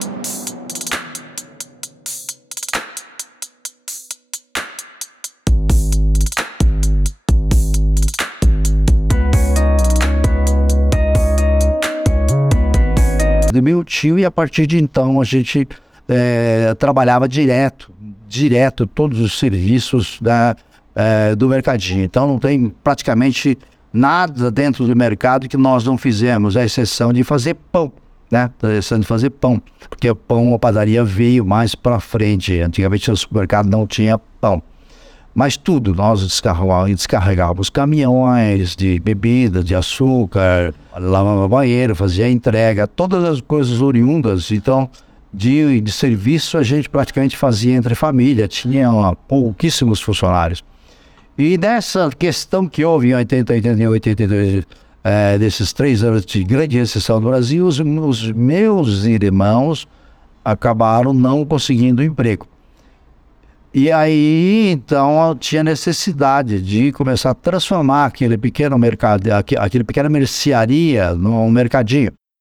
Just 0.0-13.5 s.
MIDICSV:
0, 0, Header, 1, 5, 480
1, 0, Start_track
1, 0, Tempo, 454545
1, 15, Time_signature, 4, 2, 24, 8
1, 14258, End_track
2, 0, Start_track
2, 0, Title_t, "Harp"
2, 0, Program_c, 0, 46
2, 0, Note_on_c, 0, 59, 70
2, 0, Note_on_c, 0, 61, 58
2, 441, Note_off_c, 0, 61, 0
2, 1141, Note_off_c, 0, 59, 0
2, 9609, Note_on_c, 0, 71, 102
2, 9618, Note_on_c, 0, 59, 74
2, 9857, Note_on_c, 0, 73, 77
2, 9864, Note_on_c, 0, 61, 69
2, 10092, Note_on_c, 0, 75, 77
2, 10101, Note_on_c, 0, 63, 56
2, 10568, Note_off_c, 0, 73, 0
2, 10572, Note_on_c, 0, 73, 78
2, 10577, Note_off_c, 0, 61, 0
2, 10581, Note_on_c, 0, 61, 61
2, 10810, Note_off_c, 0, 71, 0
2, 10815, Note_on_c, 0, 71, 90
2, 10819, Note_off_c, 0, 59, 0
2, 10823, Note_on_c, 0, 59, 65
2, 11534, Note_off_c, 0, 75, 0
2, 11539, Note_on_c, 0, 75, 103
2, 11543, Note_off_c, 0, 63, 0
2, 11547, Note_on_c, 0, 63, 77
2, 11769, Note_off_c, 0, 73, 0
2, 11773, Note_on_c, 0, 73, 88
2, 11777, Note_off_c, 0, 61, 0
2, 11782, Note_on_c, 0, 61, 64
2, 12009, Note_off_c, 0, 75, 0
2, 12013, Note_on_c, 0, 75, 84
2, 12017, Note_off_c, 0, 63, 0
2, 12022, Note_on_c, 0, 63, 63
2, 12729, Note_off_c, 0, 73, 0
2, 12733, Note_on_c, 0, 73, 70
2, 12736, Note_off_c, 0, 61, 0
2, 12740, Note_on_c, 0, 61, 55
2, 12978, Note_off_c, 0, 71, 0
2, 13213, Note_on_c, 0, 71, 80
2, 13218, Note_off_c, 0, 59, 0
2, 13222, Note_on_c, 0, 59, 68
2, 13452, Note_off_c, 0, 71, 0
2, 13456, Note_on_c, 0, 71, 98
2, 13461, Note_off_c, 0, 59, 0
2, 13465, Note_on_c, 0, 59, 76
2, 13688, Note_off_c, 0, 73, 0
2, 13692, Note_on_c, 0, 73, 80
2, 13696, Note_off_c, 0, 61, 0
2, 13700, Note_on_c, 0, 61, 67
2, 13897, Note_off_c, 0, 75, 0
2, 13931, Note_on_c, 0, 75, 92
2, 13936, Note_off_c, 0, 63, 0
2, 13940, Note_on_c, 0, 63, 71
2, 14258, Note_off_c, 0, 59, 0
2, 14258, Note_off_c, 0, 61, 0
2, 14258, Note_off_c, 0, 63, 0
2, 14258, Note_off_c, 0, 71, 0
2, 14258, Note_off_c, 0, 73, 0
2, 14258, Note_off_c, 0, 75, 0
2, 14258, End_track
3, 0, Start_track
3, 0, Title_t, "808-style bass"
3, 0, Program_c, 1, 38
3, 5775, Note_on_c, 1, 32, 114
3, 6005, Note_off_c, 1, 32, 0
3, 6015, Note_on_c, 1, 32, 104
3, 6591, Note_off_c, 1, 32, 0
3, 6974, Note_on_c, 1, 32, 107
3, 7334, Note_on_c, 1, 31, 96
3, 7350, Note_off_c, 1, 32, 0
3, 7449, Note_off_c, 1, 31, 0
3, 7694, Note_on_c, 1, 32, 115
3, 7925, Note_off_c, 1, 32, 0
3, 7934, Note_on_c, 1, 32, 106
3, 8511, Note_off_c, 1, 32, 0
3, 8894, Note_on_c, 1, 32, 102
3, 9355, Note_off_c, 1, 32, 0
3, 9375, Note_on_c, 1, 32, 108
3, 9605, Note_off_c, 1, 32, 0
3, 9615, Note_on_c, 1, 37, 109
3, 9845, Note_off_c, 1, 37, 0
3, 9854, Note_on_c, 1, 37, 104
3, 10335, Note_on_c, 1, 35, 105
3, 10351, Note_off_c, 1, 37, 0
3, 10574, Note_on_c, 1, 37, 97
3, 10590, Note_off_c, 1, 35, 0
3, 10803, Note_off_c, 1, 37, 0
3, 10815, Note_on_c, 1, 37, 104
3, 11506, Note_off_c, 1, 37, 0
3, 11535, Note_on_c, 1, 37, 112
3, 11765, Note_off_c, 1, 37, 0
3, 11774, Note_on_c, 1, 37, 102
3, 12351, Note_off_c, 1, 37, 0
3, 12735, Note_on_c, 1, 37, 109
3, 12975, Note_on_c, 1, 49, 98
3, 12990, Note_off_c, 1, 37, 0
3, 13203, Note_off_c, 1, 49, 0
3, 13215, Note_on_c, 1, 37, 108
3, 13446, Note_off_c, 1, 37, 0
3, 13454, Note_on_c, 1, 32, 112
3, 13685, Note_off_c, 1, 32, 0
3, 13695, Note_on_c, 1, 32, 102
3, 14258, Note_off_c, 1, 32, 0
3, 14258, End_track
4, 0, Start_track
4, 0, Title_t, "Downlifter"
4, 0, Program_c, 2, 103
4, 0, Note_on_c, 2, 60, 85
4, 1935, Note_off_c, 2, 60, 0
4, 14258, End_track
5, 0, Start_track
5, 0, Title_t, "Drums"
5, 16, Note_on_c, 9, 42, 71
5, 121, Note_off_c, 9, 42, 0
5, 256, Note_on_c, 9, 46, 86
5, 361, Note_off_c, 9, 46, 0
5, 496, Note_on_c, 9, 42, 84
5, 602, Note_off_c, 9, 42, 0
5, 735, Note_on_c, 9, 42, 47
5, 795, Note_off_c, 9, 42, 0
5, 795, Note_on_c, 9, 42, 59
5, 855, Note_off_c, 9, 42, 0
5, 855, Note_on_c, 9, 42, 72
5, 915, Note_off_c, 9, 42, 0
5, 915, Note_on_c, 9, 42, 81
5, 974, Note_on_c, 9, 39, 106
5, 1021, Note_off_c, 9, 42, 0
5, 1079, Note_off_c, 9, 39, 0
5, 1215, Note_on_c, 9, 42, 83
5, 1320, Note_off_c, 9, 42, 0
5, 1453, Note_on_c, 9, 42, 79
5, 1559, Note_off_c, 9, 42, 0
5, 1694, Note_on_c, 9, 42, 74
5, 1800, Note_off_c, 9, 42, 0
5, 1935, Note_on_c, 9, 42, 71
5, 2041, Note_off_c, 9, 42, 0
5, 2175, Note_on_c, 9, 46, 84
5, 2281, Note_off_c, 9, 46, 0
5, 2416, Note_on_c, 9, 42, 89
5, 2521, Note_off_c, 9, 42, 0
5, 2655, Note_on_c, 9, 42, 47
5, 2715, Note_off_c, 9, 42, 0
5, 2715, Note_on_c, 9, 42, 59
5, 2774, Note_off_c, 9, 42, 0
5, 2774, Note_on_c, 9, 42, 72
5, 2835, Note_off_c, 9, 42, 0
5, 2835, Note_on_c, 9, 42, 82
5, 2894, Note_on_c, 9, 39, 105
5, 2895, Note_off_c, 9, 42, 0
5, 2895, Note_on_c, 9, 42, 78
5, 3000, Note_off_c, 9, 39, 0
5, 3001, Note_off_c, 9, 42, 0
5, 3135, Note_on_c, 9, 42, 78
5, 3241, Note_off_c, 9, 42, 0
5, 3374, Note_on_c, 9, 42, 83
5, 3479, Note_off_c, 9, 42, 0
5, 3614, Note_on_c, 9, 42, 74
5, 3720, Note_off_c, 9, 42, 0
5, 3856, Note_on_c, 9, 42, 73
5, 3961, Note_off_c, 9, 42, 0
5, 4096, Note_on_c, 9, 46, 87
5, 4202, Note_off_c, 9, 46, 0
5, 4337, Note_on_c, 9, 42, 85
5, 4442, Note_off_c, 9, 42, 0
5, 4578, Note_on_c, 9, 42, 76
5, 4684, Note_off_c, 9, 42, 0
5, 4815, Note_on_c, 9, 39, 102
5, 4816, Note_on_c, 9, 42, 79
5, 4921, Note_off_c, 9, 39, 0
5, 4921, Note_off_c, 9, 42, 0
5, 5055, Note_on_c, 9, 42, 81
5, 5161, Note_off_c, 9, 42, 0
5, 5294, Note_on_c, 9, 42, 80
5, 5400, Note_off_c, 9, 42, 0
5, 5535, Note_on_c, 9, 42, 74
5, 5641, Note_off_c, 9, 42, 0
5, 5775, Note_on_c, 9, 36, 109
5, 5775, Note_on_c, 9, 42, 70
5, 5881, Note_off_c, 9, 36, 0
5, 5881, Note_off_c, 9, 42, 0
5, 6015, Note_on_c, 9, 36, 92
5, 6016, Note_on_c, 9, 46, 87
5, 6120, Note_off_c, 9, 36, 0
5, 6121, Note_off_c, 9, 46, 0
5, 6256, Note_on_c, 9, 42, 85
5, 6362, Note_off_c, 9, 42, 0
5, 6495, Note_on_c, 9, 42, 47
5, 6554, Note_off_c, 9, 42, 0
5, 6554, Note_on_c, 9, 42, 57
5, 6614, Note_off_c, 9, 42, 0
5, 6614, Note_on_c, 9, 42, 70
5, 6674, Note_off_c, 9, 42, 0
5, 6674, Note_on_c, 9, 42, 82
5, 6734, Note_off_c, 9, 42, 0
5, 6734, Note_on_c, 9, 39, 105
5, 6734, Note_on_c, 9, 42, 77
5, 6839, Note_off_c, 9, 39, 0
5, 6840, Note_off_c, 9, 42, 0
5, 6974, Note_on_c, 9, 36, 89
5, 6974, Note_on_c, 9, 42, 79
5, 7079, Note_off_c, 9, 42, 0
5, 7080, Note_off_c, 9, 36, 0
5, 7213, Note_on_c, 9, 42, 81
5, 7319, Note_off_c, 9, 42, 0
5, 7453, Note_on_c, 9, 42, 74
5, 7559, Note_off_c, 9, 42, 0
5, 7694, Note_on_c, 9, 36, 105
5, 7694, Note_on_c, 9, 42, 74
5, 7800, Note_off_c, 9, 36, 0
5, 7800, Note_off_c, 9, 42, 0
5, 7934, Note_on_c, 9, 36, 95
5, 7934, Note_on_c, 9, 46, 85
5, 8040, Note_off_c, 9, 36, 0
5, 8040, Note_off_c, 9, 46, 0
5, 8175, Note_on_c, 9, 42, 86
5, 8281, Note_off_c, 9, 42, 0
5, 8414, Note_on_c, 9, 42, 46
5, 8474, Note_off_c, 9, 42, 0
5, 8474, Note_on_c, 9, 42, 60
5, 8534, Note_off_c, 9, 42, 0
5, 8534, Note_on_c, 9, 42, 72
5, 8594, Note_off_c, 9, 42, 0
5, 8594, Note_on_c, 9, 42, 82
5, 8654, Note_off_c, 9, 42, 0
5, 8654, Note_on_c, 9, 39, 104
5, 8654, Note_on_c, 9, 42, 76
5, 8759, Note_off_c, 9, 39, 0
5, 8760, Note_off_c, 9, 42, 0
5, 8894, Note_on_c, 9, 36, 94
5, 8894, Note_on_c, 9, 42, 83
5, 9000, Note_off_c, 9, 36, 0
5, 9000, Note_off_c, 9, 42, 0
5, 9133, Note_on_c, 9, 42, 80
5, 9239, Note_off_c, 9, 42, 0
5, 9373, Note_on_c, 9, 42, 75
5, 9375, Note_on_c, 9, 36, 97
5, 9479, Note_off_c, 9, 42, 0
5, 9481, Note_off_c, 9, 36, 0
5, 9614, Note_on_c, 9, 42, 70
5, 9615, Note_on_c, 9, 36, 103
5, 9720, Note_off_c, 9, 36, 0
5, 9720, Note_off_c, 9, 42, 0
5, 9854, Note_on_c, 9, 36, 93
5, 9855, Note_on_c, 9, 46, 86
5, 9960, Note_off_c, 9, 36, 0
5, 9960, Note_off_c, 9, 46, 0
5, 10096, Note_on_c, 9, 42, 86
5, 10201, Note_off_c, 9, 42, 0
5, 10335, Note_on_c, 9, 42, 48
5, 10396, Note_off_c, 9, 42, 0
5, 10396, Note_on_c, 9, 42, 59
5, 10456, Note_off_c, 9, 42, 0
5, 10456, Note_on_c, 9, 42, 69
5, 10515, Note_off_c, 9, 42, 0
5, 10515, Note_on_c, 9, 42, 80
5, 10574, Note_on_c, 9, 39, 104
5, 10575, Note_off_c, 9, 42, 0
5, 10575, Note_on_c, 9, 42, 79
5, 10680, Note_off_c, 9, 39, 0
5, 10681, Note_off_c, 9, 42, 0
5, 10815, Note_on_c, 9, 36, 92
5, 10816, Note_on_c, 9, 42, 78
5, 10920, Note_off_c, 9, 36, 0
5, 10921, Note_off_c, 9, 42, 0
5, 11055, Note_on_c, 9, 42, 83
5, 11160, Note_off_c, 9, 42, 0
5, 11295, Note_on_c, 9, 42, 72
5, 11400, Note_off_c, 9, 42, 0
5, 11535, Note_on_c, 9, 36, 106
5, 11535, Note_on_c, 9, 42, 73
5, 11640, Note_off_c, 9, 36, 0
5, 11641, Note_off_c, 9, 42, 0
5, 11774, Note_on_c, 9, 36, 92
5, 11774, Note_on_c, 9, 46, 85
5, 11880, Note_off_c, 9, 36, 0
5, 11880, Note_off_c, 9, 46, 0
5, 12016, Note_on_c, 9, 42, 85
5, 12122, Note_off_c, 9, 42, 0
5, 12257, Note_on_c, 9, 42, 78
5, 12363, Note_off_c, 9, 42, 0
5, 12494, Note_on_c, 9, 39, 105
5, 12495, Note_on_c, 9, 42, 78
5, 12600, Note_off_c, 9, 39, 0
5, 12601, Note_off_c, 9, 42, 0
5, 12734, Note_on_c, 9, 36, 94
5, 12734, Note_on_c, 9, 42, 81
5, 12840, Note_off_c, 9, 36, 0
5, 12840, Note_off_c, 9, 42, 0
5, 12973, Note_on_c, 9, 42, 78
5, 13079, Note_off_c, 9, 42, 0
5, 13214, Note_on_c, 9, 42, 75
5, 13215, Note_on_c, 9, 36, 100
5, 13320, Note_off_c, 9, 42, 0
5, 13321, Note_off_c, 9, 36, 0
5, 13455, Note_on_c, 9, 36, 107
5, 13455, Note_on_c, 9, 42, 73
5, 13560, Note_off_c, 9, 36, 0
5, 13560, Note_off_c, 9, 42, 0
5, 13694, Note_on_c, 9, 36, 96
5, 13696, Note_on_c, 9, 46, 88
5, 13800, Note_off_c, 9, 36, 0
5, 13801, Note_off_c, 9, 46, 0
5, 13936, Note_on_c, 9, 42, 87
5, 14042, Note_off_c, 9, 42, 0
5, 14175, Note_on_c, 9, 42, 48
5, 14258, Note_off_c, 9, 42, 0
5, 14258, End_track
0, 0, End_of_file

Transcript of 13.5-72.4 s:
do meu tio e a partir de então a gente é, trabalhava direto, direto todos os serviços da, é, do mercadinho. Então não tem praticamente nada dentro do mercado que nós não fizemos, a exceção de fazer pão, né? Exceção de fazer pão, porque pão, a padaria veio mais para frente. Antigamente o supermercado não tinha pão. Mas tudo, nós descarregávamos caminhões de bebida, de açúcar, lavava banheiro, fazia entrega, todas as coisas oriundas. Então, de, de serviço a gente praticamente fazia entre família, tinha pouquíssimos funcionários. E nessa questão que houve em 80, 81, 82, é, desses três anos de grande recessão no Brasil, os, os meus irmãos acabaram não conseguindo emprego. E aí, então, tinha necessidade de começar a transformar aquele pequeno mercado, aquele pequena mercearia num mercadinho.